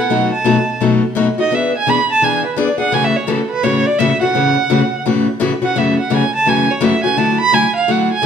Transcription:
0.00 0.30 F#5 medium
0.10 0.30 B2 medium
0.10 0.30 F#3 medium
0.10 0.30 A3 medium
0.10 0.31 D#4 medium
0.10 0.31 F#4 medium
0.33 0.78 A5 medium
0.44 0.55 B2 medium
0.44 0.56 F#3 medium
0.44 0.56 A3 medium
0.44 0.56 D#4 medium
0.44 0.56 F#4 medium
0.81 1.01 B2 medium
0.81 1.01 F#3 medium
0.81 1.01 A3 medium
0.81 1.01 D#4 medium
0.81 1.02 F#4 medium
1.15 1.26 B2 medium
1.15 1.26 F#3 medium
1.15 1.27 A3 medium
1.15 1.27 D#4 medium
1.15 1.27 F#4 medium
1.38 1.51 A3 soft
1.38 1.51 D#4 medium
1.38 1.51 F#4 medium
1.38 1.56 D#5 medium
1.51 1.72 E3 medium
1.51 1.72 B3 medium
1.51 1.72 D4 medium
1.51 1.72 G#4 medium
1.51 1.74 E5 medium
1.77 1.91 G#5 loud
1.87 1.97 E3 medium
1.87 1.98 B3 medium
1.87 1.98 D4 medium
1.87 1.98 G#4 medium
1.87 2.09 B5 loud
2.12 2.26 A5 loud
2.22 2.43 E3 medium
2.22 2.43 B3 medium
2.22 2.43 D4 medium
2.22 2.44 G#4 medium
2.22 2.44 G#5 medium
2.46 2.60 B4 soft
2.56 2.68 E3 medium
2.56 2.68 B3 medium
2.56 2.68 D4 loud
2.56 2.68 G#4 medium
2.56 2.79 D5 medium
2.78 2.92 B3 soft
2.78 2.92 D4 medium
2.78 2.91 G#4 medium
2.78 2.95 F#5 medium
2.91 3.12 A2 medium
2.91 3.13 C#3 medium
2.91 3.13 E3 medium
2.91 3.13 A3 medium
2.91 3.13 C#4 medium
2.91 3.13 F#4 medium
2.91 3.06 G#5 medium
3.04 3.18 E5 medium
3.16 3.30 C#5 medium
3.27 3.38 A2 medium
3.27 3.39 C#3 medium
3.27 3.39 E3 medium
3.27 3.39 A3 medium
3.27 3.39 C#4 medium
3.27 3.39 F#4 loud
3.27 3.50 A4 medium
3.50 3.65 B4 loud
3.63 3.84 A2 medium
3.63 3.84 C#3 medium
3.63 3.84 E3 medium
3.63 3.84 A3 medium
3.63 3.84 C#4 medium
3.63 3.84 F#4 medium
3.63 3.88 C#5 medium
3.86 4.00 D5 medium
3.99 4.10 A2 medium
3.99 4.10 C#3 loud
3.99 4.10 E3 loud
3.99 4.10 A3 loud
3.99 4.10 C#4 medium
3.99 4.10 F#4 loud
3.99 4.20 E5 medium
4.21 4.34 E3 soft
4.21 4.34 A3 medium
4.21 4.34 C#4 medium
4.21 4.34 F#4 medium
4.21 5.01 F#5 loud
4.35 4.55 A2 medium
4.35 4.55 C#3 medium
4.35 4.55 E3 medium
4.35 4.56 A3 medium
4.35 4.56 C#4 medium
4.35 4.56 F#4 medium
4.70 4.80 A2 medium
4.70 4.81 C#3 medium
4.70 4.80 E3 medium
4.70 4.81 A3 medium
4.70 4.81 C#4 medium
4.70 4.81 F#4 medium
5.06 5.26 A2 medium
5.06 5.26 C#3 medium
5.06 5.26 E3 medium
5.06 5.26 A3 medium
5.06 5.26 C#4 medium
5.06 5.26 F#4 medium
5.40 5.51 A2 medium
5.40 5.51 C#3 medium
5.40 5.51 E3 medium
5.40 5.51 A3 medium
5.40 5.52 C#4 medium
5.40 5.51 F#4 medium
5.62 5.75 E3 soft
5.62 5.75 A3 soft
5.62 5.75 C#4 medium
5.62 5.75 F#4 medium
5.62 5.79 F#5 medium
5.75 5.96 F#2 medium
5.75 5.96 C#3 medium
5.75 5.96 E3 medium
5.75 5.96 A3 medium
5.75 5.96 C#4 medium
5.75 5.97 F#4 medium
5.75 5.98 E5 medium
5.99 6.16 F#5 medium
6.10 6.21 F#2 medium
6.10 6.22 C#3 medium
6.10 6.22 E3 medium
6.10 6.22 A3 medium
6.10 6.22 C#4 medium
6.10 6.22 F#4 medium
6.14 6.34 G#5 medium
6.35 6.50 A5 loud
6.46 6.67 F#2 medium
6.46 6.67 C#3 medium
6.46 6.67 E3 medium
6.46 6.67 A3 medium
6.46 6.67 C#4 medium
6.46 6.67 F#4 medium
6.46 6.72 G#5 medium
6.71 6.85 C#5 medium
6.81 6.92 F#2 medium
6.81 6.92 C#3 medium
6.81 6.92 E3 medium
6.81 6.93 A3 medium
6.81 6.93 C#4 medium
6.81 6.93 F#4 medium
6.81 7.03 E5 medium
7.03 7.17 E3 soft
7.03 7.16 A3 soft
7.03 7.17 C#4 soft
7.03 7.17 F#4 medium
7.03 7.19 G#5 medium
7.17 7.38 D3 medium
7.17 7.38 F#3 medium
7.17 7.38 A3 medium
7.17 7.38 E4 medium
7.17 7.38 F#4 medium
7.17 7.39 A5 medium
7.40 7.55 B5 loud
7.52 7.63 D3 medium
7.52 7.64 F#3 medium
7.52 7.64 A3 medium
7.52 7.64 E4 medium
7.52 7.64 F#4 medium
7.52 7.75 G#5 medium
7.76 7.92 F5 medium
7.88 8.09 D3 medium
7.88 8.09 F#3 medium
7.88 8.09 A3 medium
7.88 8.09 E4 medium
7.88 8.09 F#4 medium
7.88 8.11 F#5 medium
8.12 8.25 G#5 loud
8.22 8.25 D3 medium

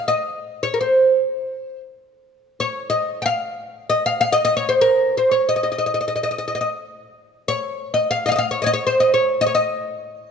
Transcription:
0.08 0.63 D#5 medium
0.63 0.73 C#5 medium
0.74 0.80 A#4 medium
0.81 1.80 C5 medium
2.60 2.89 C#5 medium
2.90 3.21 D#5 medium
3.22 3.89 F5 medium
3.22 3.25 G5 medium
3.90 4.06 D#5 medium
4.06 4.20 F5 medium
4.21 4.32 F5 medium
4.32 4.43 D#5 medium
4.45 4.56 D#5 medium
4.57 4.69 C#5 medium
4.69 4.81 C5 medium
4.81 5.17 A#4 medium
5.17 5.33 C5 medium
5.31 5.48 C#5 medium
5.49 5.55 D#5 medium
5.56 5.62 D#5 soft
5.63 5.71 D#5 soft
5.72 5.77 D#5 soft
5.78 5.85 D#5 medium
5.86 5.93 D#5 soft
5.94 5.99 D#5 soft
6.01 6.07 D#5 soft
6.08 6.14 D#5 medium
6.16 6.22 D#5 soft
6.23 6.30 D#5 medium
6.31 6.37 D#5 soft
6.38 6.46 D#5 medium
6.48 6.54 D#5 soft
6.55 6.60 D#5 soft
6.61 6.69 D#5 soft
7.48 7.93 C#5 medium
7.94 8.10 D#5 medium
8.11 8.25 F5 medium
8.26 8.28 D#5 medium
8.26 8.31 F5 medium
8.32 8.35 D#5 medium
8.36 8.38 D#5 medium
8.36 8.49 F5 medium
8.51 8.60 C#5 medium
8.62 8.66 C#5 medium
8.62 8.64 D#5 medium
8.66 8.72 D#5 medium
8.74 8.85 C#5 medium
8.87 9.00 C5 medium
9.00 9.13 D#5 medium
9.14 9.41 C#5 medium
9.41 9.46 D#5 medium
9.46 9.54 C#5 medium
9.55 10.31 D#5 medium

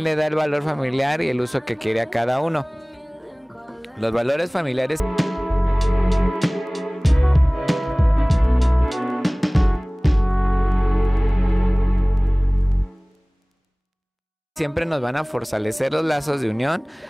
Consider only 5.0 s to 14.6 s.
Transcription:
5.00 5.56 F#3 medium
5.00 5.57 C#4 medium
5.00 5.57 E4 medium
5.00 6.08 E4 medium
5.00 5.57 G#4 medium
5.00 5.58 A4 loud
5.18 snare loud
5.18 closed hi-hat medium
5.36 5.41 F#1 soft
5.49 6.26 F#1 loud
5.64 6.94 F#3 loud
5.64 6.95 C#4 medium
5.64 6.95 E4 medium
5.64 6.95 G#4 loud
5.64 6.96 A4 loud
5.81 closed hi-hat medium
6.10 6.39 E4 medium
6.10 closed hi-hat medium
6.42 snare loud
6.42 snare medium
6.42 closed hi-hat medium
6.75 closed hi-hat medium
7.04 7.48 C#2 loud
7.04 7.50 C#3 medium
7.04 7.50 C#4 medium
7.04 7.50 D#4 medium
7.04 7.51 E4 medium
7.04 7.51 B4 loud
7.04 kick loud
7.04 closed hi-hat loud
7.23 7.34 F#4 medium
7.35 8.56 E4 medium
7.35 kick medium
7.53 8.10 C#3 loud
7.53 8.11 C#4 medium
7.53 8.11 E4 medium
7.53 8.12 B4 loud
7.53 8.11 D#5 medium
7.68 snare loud
7.68 snare medium
7.68 closed hi-hat medium
7.86 7.91 G#1 soft
7.99 8.25 G#1 medium
7.99 kick medium
8.16 8.29 C#3 medium
8.16 8.29 C#4 medium
8.16 8.30 D#4 medium
8.16 8.30 E4 medium
8.16 8.30 B4 medium
8.29 8.84 B1 loud
8.29 8.75 B2 medium
8.29 8.75 B3 medium
8.29 8.75 C#4 medium
8.29 8.76 D4 medium
8.29 8.76 A4 loud
8.29 kick loud
8.29 closed hi-hat medium
8.60 8.89 E4 medium
8.60 closed hi-hat medium
8.78 9.35 B2 loud
8.78 9.36 B3 medium
8.78 9.36 C#4 medium
8.78 9.36 D4 medium
8.78 9.36 A4 loud
8.92 9.20 F#4 medium
8.92 closed hi-hat medium
9.25 snare medium
9.25 closed hi-hat medium
9.43 snare medium
9.54 9.75 F#1 loud
9.54 9.74 F#3 medium
9.54 9.74 C#4 medium
9.54 9.74 E4 medium
9.54 9.74 F#4 medium
9.54 9.74 G#4 medium
9.54 9.75 A4 medium
9.54 kick loud
9.54 snare medium
10.04 12.81 F#1 loud
10.04 12.81 F#3 medium
10.04 12.81 C#4 medium
10.04 12.81 E4 medium
10.04 11.38 F#4 loud
10.04 12.81 G#4 medium
10.04 12.81 A4 loud
10.04 kick loud
10.04 snare medium

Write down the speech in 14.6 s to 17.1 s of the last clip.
siempre nos van a fortalecer los lazos de unión,